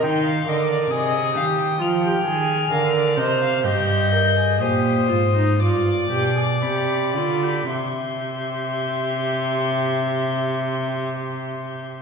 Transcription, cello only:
X:1
M:4/4
L:1/8
Q:1/4=60
K:Cm
V:1 name="Cello" clef=bass
E, D, C, E, F, E, D, C, | G,,2 B,, A,, G,, =B,, C, D, | C,8 |]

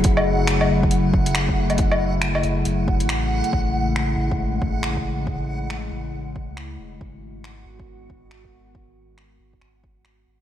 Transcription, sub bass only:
X:1
M:4/4
L:1/16
Q:"Swing 16ths" 1/4=138
K:F#dor
V:1 name="Sub bass" clef=bass
F,,,6 F,,,4 F,,,6- | F,,,6 F,,,2 F,,,3 A,,,4 z | A,,,6 A,,,4 A,,,6- | A,,,6 A,,,2 A,,,3 C,,3 E,,,2 |
G,,,6 G,,,4 G,,,6- | G,,,6 G,,,2 G,,,4 G,,,2 G,,,2 |]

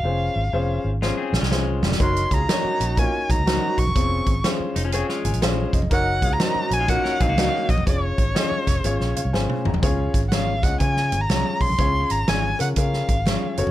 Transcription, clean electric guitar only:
X:1
M:4/4
L:1/16
Q:"Swing" 1/4=123
K:Db
V:1 name="Clean electric guitar"
z8 [A,F] [CA]2 [A,F]4- [A,F] | z16 | z6 E [F,D] [CA] [A,F]6 z | z6 z [A,F] [B,G] [DB] [CA] [B,G]4- [B,G] |
z16 | z16 | z16 |]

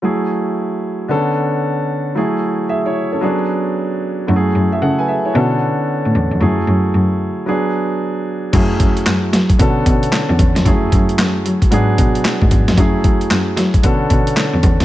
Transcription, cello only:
X:1
M:4/4
L:1/16
Q:"Swing 16ths" 1/4=113
K:F#m
V:1 name="Cello" clef=bass
z16 | z16 | F,,2 F,, z C,2 z2 B,,2 z3 A,, E,, ^E,, | F,,2 F,, z F,,2 z8 z2 |
F,,2 F,, z F,, z F, z B,,2 B,,2 z E,, E,, ^E,, | F,,2 F,, z F,, z F, z G,,2 B,,2 z G,, E,, ^E,, | F,,2 F,, z F,, z F, z B,,2 B,,2 z E,, E,, ^E,, |]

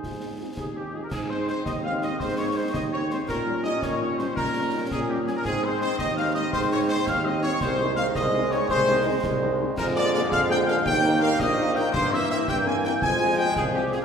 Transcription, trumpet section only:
X:1
M:6/8
L:1/16
Q:3/8=111
K:Ab
V:1 name="Trumpet section"
A6 A2 G2 A B | A2 c2 c2 e2 f2 e2 | c2 d2 c2 e2 d2 c2 | B4 e2 d4 c2 |
B6 A2 G2 A B | A2 c2 c2 e2 f2 e2 | c2 d2 c2 f2 e2 d2 | c4 f2 e4 d2 |
c6 z6 | B2 =d2 d2 f2 g2 f2 | g4 f2 e4 g2 | c2 =e2 e2 g2 a2 g2 |
a4 g2 A2 G2 A z |]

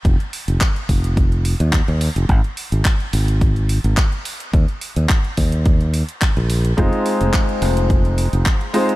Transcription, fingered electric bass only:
X:1
M:4/4
L:1/16
Q:"Swing 16ths" 1/4=107
K:Ebmix
V:1 name="Fingered electric bass" clef=bass
F,,, z2 F,,, z2 F,,,4- F,,, E,, z E,, z F,,, | A,,, z2 A,,, z2 A,,,4- A,,, A,,, z4 | E,, z2 E,, z2 E,,4- E,, z2 B,,,3 | F,,, z2 F,,, z2 F,,,4- F,,, F,,, z4 |]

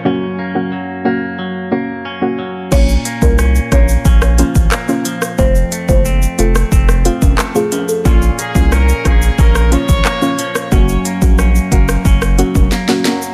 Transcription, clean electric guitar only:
X:1
M:4/4
L:1/8
Q:1/4=90
K:Bbm
V:1 name="Clean electric guitar"
[G,,D] B, G, B, G, B, D G, | [B,,D] B, D B, D F, B, F, | [F,,C] =A, C A, C F, A, F, | [B,,D] B, D B, D F, B, F, |
[G,,D] B, D B, D G, B, G, |]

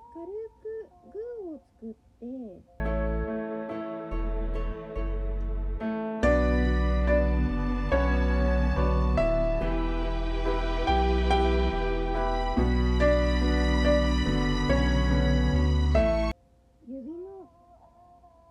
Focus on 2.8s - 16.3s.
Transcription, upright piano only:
X:1
M:4/4
L:1/8
Q:1/4=71
K:Bm
V:1 name="Upright piano"
[A,E] A, E4 z A, | B,2 [Bd]2 [Bcf]2 [Bcd]2 | E,2 [EGB]2 [EGB]2 [EGB] B,,- | B,, [B,D]2 [D,B,]2 [D,B,C]2 A, |]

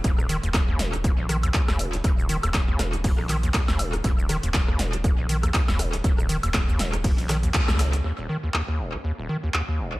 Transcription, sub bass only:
X:1
M:4/4
L:1/16
Q:"Swing 16ths" 1/4=120
K:Cphr
V:1 name="Sub bass" clef=bass
E,,,3 E,,,3 E,,,3 B,,,3 z E,,,3 | E,,,3 E,,,3 E,,,3 B,,,3 z E,,,3 | E,,,3 E,,,3 E,,,3 B,,,3 z E,,,3 | E,,,3 E,,,3 E,,,3 B,,,3 z D,,3 |
z16 |]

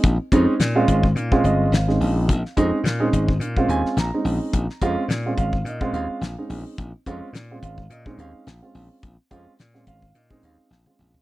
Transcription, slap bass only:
X:1
M:4/4
L:1/16
Q:"Swing 16ths" 1/4=107
K:Bbm
V:1 name="Slap bass" clef=bass
B,,, z F,, z B,,2 A,,,2 B,,2 =G,,,2 A,,,2 B,,,2 | B,,, z F,, z B,,2 A,,,2 B,,2 E,, z B,,, z B,,, z | B,,, z F,, z B,,2 A,,,2 B,,2 E,, z B,,, z B,,, z | B,,, z F,, z B,,2 A,,,2 B,,2 E,, z B,,, z B,,, z |
B,,, z F,, z B,,2 A,,,2 B,,2 E,, z B,,, z B,,, z |]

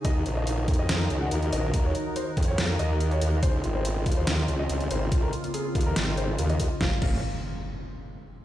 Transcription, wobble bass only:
X:1
M:4/4
L:1/8
Q:1/4=142
K:Fphr
V:1 name="Wobble bass" clef=bass
E,, B,,,2 F,, F,, D,, E,, B,,, | E,, z2 F,, F,, E,,2 E,, | D,, A,,,2 E,, E,, D,, D,, A,,, | D,, z2 E,, A,,,2 E,, E,, |
F,,, F,,, z6 |]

